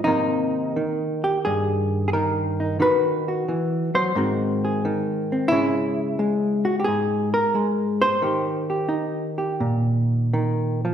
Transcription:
hollow-body jazz guitar
0.04 C3 D#3 A#3 D#4
0.76 D#3
1.24 G4
1.45 G2 G#4
2.08 G#4
2.13 D#3 A#4
2.60 D#4
2.80 D#3 D#4 F#4 B4
3.28 F#4
3.48 E3
3.95 F#3 C5
4.15 G#2 D#3 C4 F#4
4.65 G#4
4.85 D#3
5.32 C4
5.48 C#3 G#3 E4
5.53 C#4
6.19 G#3
6.65 F#4
6.80 G4
6.84 G#2 G#4
7.34 A#4
7.55 G#3
8.02 C5
8.22 D#3 G4
8.70 G4
8.89 D#4
9.38 G4
9.60 A#2
10.34 D#3
10.85 F3

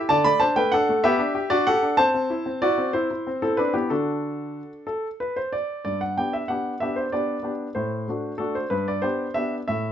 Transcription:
grand piano
Already playing: E4
0.09 D3 D5 A5
0.24 A3 D5 B5
0.40 D4 C5 A5
0.56 A3 B4 G5
0.72 D4 A4 F#5
0.89 A3
1.04 B3 G4 E5
1.19 D4
1.35 G4
1.50 D4 F#4 D5
1.67 G4 A4 F#5
1.83 D4
1.97 C4 C5 A5
2.14 C4
2.30 E4
2.46 C4
2.62 E4 F#4 D5
2.78 C4
2.93 C4 E4 C5
3.11 E4
3.27 C4
3.42 C4 E4 A4
3.57 C4 D4 B4
3.74 B3 E4 G4
3.90 D3 D4 F#4 A4
4.87 A4
5.20 B4
5.36 C5
5.53 D5
5.85 G2 D5
6.01 F#5
6.17 B3 D4 G4 G5
6.33 E5
6.48 B3 D4 G4 F#5
6.80 B3 D4 G4 E5
6.96 C5
7.12 B3 D4 G4 D5
7.43 B3 D4 G4
7.75 A2 C5
8.08 A3 D4 F#4
8.38 A3 D4 F#4 A4
8.55 C5
8.70 G2 B4
8.88 D5
9.02 B3 D4 G4 C5
9.34 B3 D4 G4 E5
9.68 A2 E5

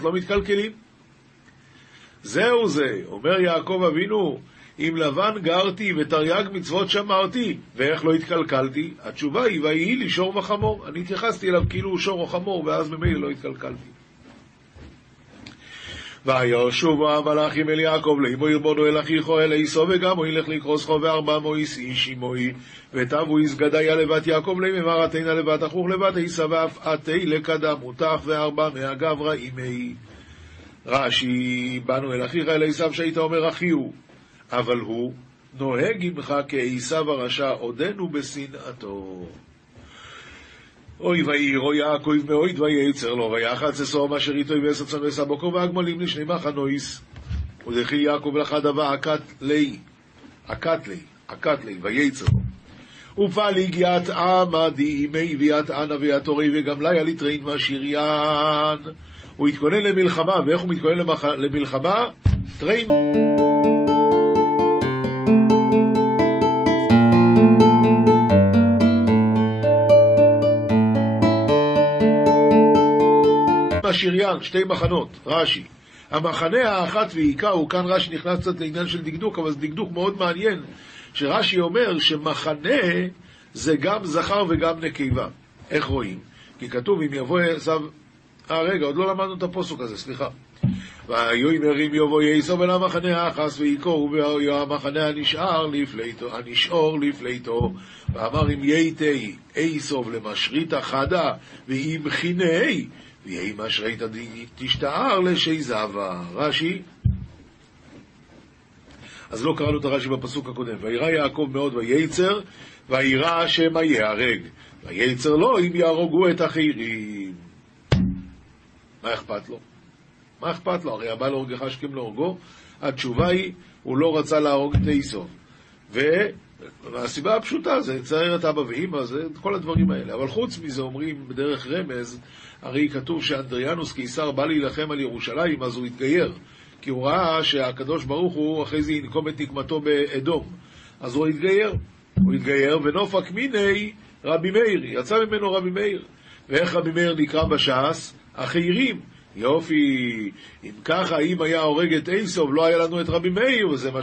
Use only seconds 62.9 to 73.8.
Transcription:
nylon-string guitar
Already playing: D3 D4
63.14 A3
63.38 A4
63.64 A3
63.87 A4
64.11 F4
64.35 A4
64.59 F4
64.81 C3
65.04 C4
65.27 A3
65.50 A4
65.72 A3
65.95 A4
66.19 E4
66.41 A4
66.66 E4
66.90 A#2
67.12 F3
67.36 A3
67.60 A4
67.83 A3
68.07 A4
68.29 G2
68.53 A#3
68.80 A#3 E4
69.07 A2
69.36 A3
69.63 D4
69.89 D5
70.17 D4
70.42 D5
70.69 A2
70.95 C#4
71.22 C#4 E4
71.48 D3
71.76 D4
72.00 A3
72.26 A4
72.51 A3
72.75 A4
73.00 F4
73.23 A4
73.47 F4
73.71 F2

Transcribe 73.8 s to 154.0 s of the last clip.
משריין, שתי מחנות, רש"י. המחנה האחת והכהו, הוא כאן רש"י נכנס קצת לעניין של דקדוק, אבל זה דקדוק מאוד מעניין, שרש"י אומר שמחנה זה גם זכר וגם נקבה. איך רואים? כי כתוב אם יבוא עשיו... אה, רגע, עוד לא למדנו את הפוסוק הזה, סליחה. ויאמר אם יבוא יסוב אל המחנה האחס ויקור והמחנה הנשאר לפליטו, הנשאור לפליטו ואמר אם ייתי איסוב למשריתא חדה ואם חיני ויהי משריתא תשתער לשייזבה רש"י אז לא קראנו את הרש"י בפסוק הקודם. וירא יעקב מאוד וייצר, וירא שמא ייהרג. וייצר לו אם יהרוגו את החירים. מה אכפת לו? מה אכפת לו? הרי הבא להורגך השכם להורגו. התשובה היא, הוא לא רצה להרוג את איסוף. והסיבה הפשוטה זה לצייר את אבא ואמא, זה כל הדברים האלה. אבל חוץ מזה אומרים בדרך רמז, הרי כתוב שאנדריאנוס קיסר בא להילחם על ירושלים, אז הוא התגייר. כי הוא ראה שהקדוש ברוך הוא אחרי זה ינקום את נקמתו באדום. אז הוא התגייר. הוא התגייר, ונופק מיני רבי מאיר, יצא ממנו רבי מאיר. ואיך רבי מאיר נקרא בש"ס? החיירים. יופי, אם ככה, אם היה הורג את איסוב, לא היה לנו את רבי מאיר, וזה מה